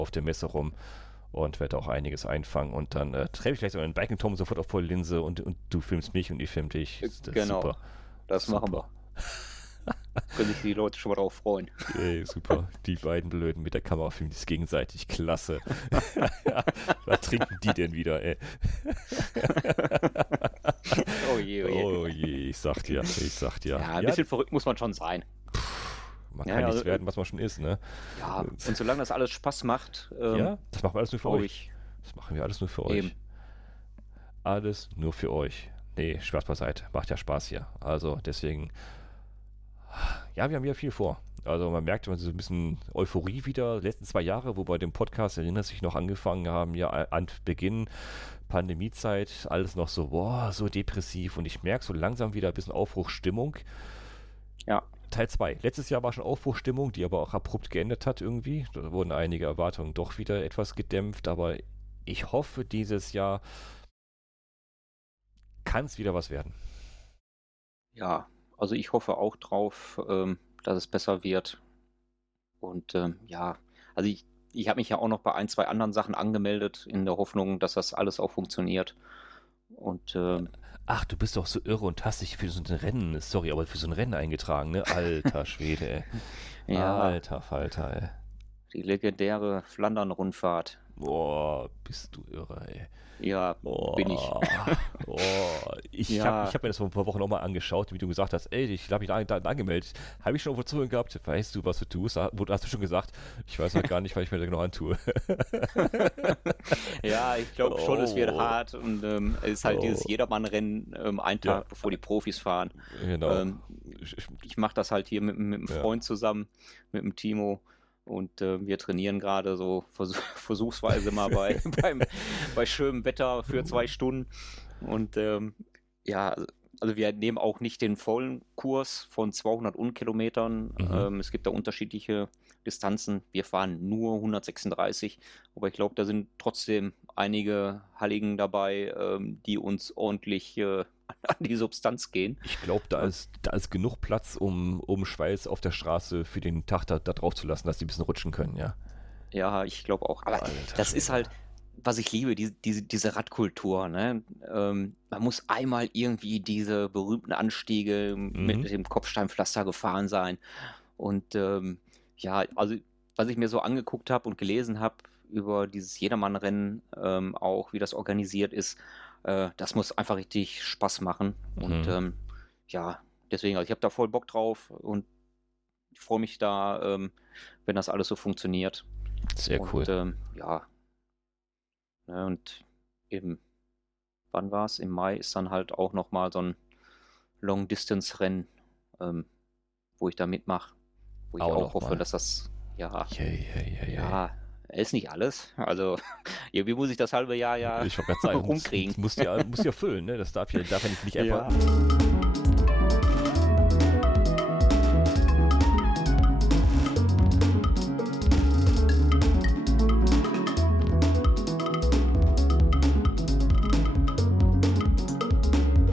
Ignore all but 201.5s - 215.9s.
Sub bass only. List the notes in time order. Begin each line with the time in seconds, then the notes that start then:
201.55 D2
202.22 A1
202.45 A1
202.90 A1
203.35 E2
204.03 B1
204.61 B1
204.93 E2
205.16 C#2
205.83 G#1
206.06 G#1
206.74 C#2
206.96 F#2
207.64 C#2
208.21 C#2
208.54 F#2
208.77 D2
209.44 A1
209.67 A1
210.12 A1
210.57 E2
211.25 B1
211.82 B1
212.15 E2
212.37 C#2
213.05 G#1
213.28 G#1
213.95 C#2
214.18 F#2
214.86 C#2
215.43 C#2
215.76 F#2